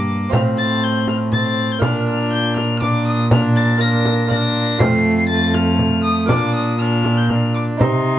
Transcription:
Already playing: G2 A#3 A#4 D5 D6
0.29 A2 C4 F4 C5 F6, frame drum
0.33 A2 C4
0.58 A6
0.84 G6
1.08 F6, frame drum
1.32 C4 A6, frame drum
1.72 G6
1.79 A#2 A#3 F4 D5, frame drum
1.83 A#2 D4 F6
2.09 F6
2.33 G6
2.57 F6, frame drum
2.82 D4 D6, frame drum
3.08 D#6
3.31 D4 F6, frame drum
3.56 A6
3.78 A#3 F4 D5 A#6
3.82 D4
4.05 frame drum
4.27 A#3 F4 D5 A#6, frame drum
4.32 D4
4.78 F2 A3 F4 C5 C7, frame drum
5.18 C7
5.29 A3 A6
5.54 F6, frame drum
5.79 frame drum
6.04 D#6
6.26 A#3 D4 F4 D5 D6, frame drum
6.30 A#2
6.55 D#6
6.79 D4 F6
7.04 frame drum
7.18 G6
7.29 D4 F6, frame drum
7.55 D6
7.77 C3 D#4 C5 C6, frame drum

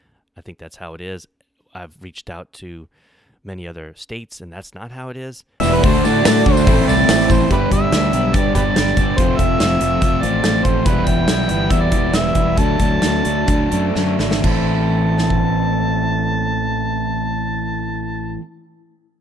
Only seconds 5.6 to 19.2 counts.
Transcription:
Already playing: E3 B3 E4 G4 B4 E5
5.62 E1 E2 B2 E3 B3 E4, tambourine
5.66 G3
5.74 B4
5.83 D2 D3 A3 D4 F#4 A4 C5, kick, open hi-hat
5.95 tambourine
6.04 A2 A3 D4 F#4 D5, tambourine
6.15 tambourine
6.25 A2 D3 A3 D4 F#4 A4 D5, snare, open hi-hat, tambourine
6.46 D2 D3 A3 D4 F#4 C5, kick, tambourine
6.57 tambourine
6.66 A1 A2 E3 A3 C4 E4 A4, kick, open hi-hat, tambourine
6.87 C2 A2 E3 A3 C4 E4 D5, tambourine
7.08 A1 E3 A3 C4 E4 A4, snare, open hi-hat, tambourine
7.20 snare
7.30 A1 A3 C4 E4 C5, kick, tambourine
7.41 tambourine
7.50 G1 G2 D3 G3 B3 D4 E4 G4 B4, kick, closed hi-hat
7.71 G1 G3 B3 D4 G4 E5, kick, closed hi-hat
7.92 D2 G2 D3 G3 B3 D4 G4, snare, closed hi-hat
8.13 B1 G3 B3 D4 G4, closed hi-hat
8.34 G2 D3 G3 B3 D4 G4 D5, kick, closed hi-hat
8.54 G1 G3 B3 D4 G4 B4 D5, kick, closed hi-hat
8.75 G1 G3 B3 D4 G4, snare, closed hi-hat
8.86 snare
8.97 G1 G3 B3 D4 G4, kick, closed hi-hat
9.17 F1 F3 A3 C4 F4 C5, kick, closed hi-hat
9.38 F1 A3 C4 F4 E5, kick, closed hi-hat
9.59 F1 F3 A3 C4 F4, snare, closed hi-hat
9.80 F1 A3 C4 F4, closed hi-hat
10.01 F1 F3 A3 C4 F4, kick, closed hi-hat
10.22 A1 F3 A3 C4 F4 D5, closed hi-hat
10.43 A1 F3 A3 C4 F4, snare, closed hi-hat
10.65 A1 A3 C4 F4 C5, kick, closed hi-hat
10.86 E1 E3 G3 B3 E4 B4, kick, closed hi-hat
11.07 E1 G3 B3 E4 G5, kick, closed hi-hat
11.28 B1 E3 G3 B3 E4, snare, closed hi-hat
11.49 G1 G3 B3 E4, closed hi-hat
11.71 E2 E3 G3 B3 E4 E5, kick, closed hi-hat
11.82 D5
11.92 E1 E3 G3 B3 E4, kick, closed hi-hat
12.14 E1 E3 G3 B3 E4 E5, snare, closed hi-hat
12.35 E1 G3 B3 E4, kick, closed hi-hat
12.57 D2 D3 F#3 A3 D4 A5, kick, closed hi-hat
12.79 D2 F#3 A3 D4, kick, closed hi-hat
13.02 D2 D3 F#3 A3 D4, snare, closed hi-hat
13.25 D2 F#3 A3 D4, closed hi-hat
13.47 D2 D3 F#3 A3 D4, kick, closed hi-hat
13.72 F#2 D3 F#3 A3 D4, closed hi-hat
13.95 F#2 D3 F#3 A3 D4, snare
14.19 G#1 F#3 A3 D4, snare
14.31 snare
14.43 A1 A2 E3 A3 C4 E4 C5 A5, kick, crash
15.18 snare
15.30 kick

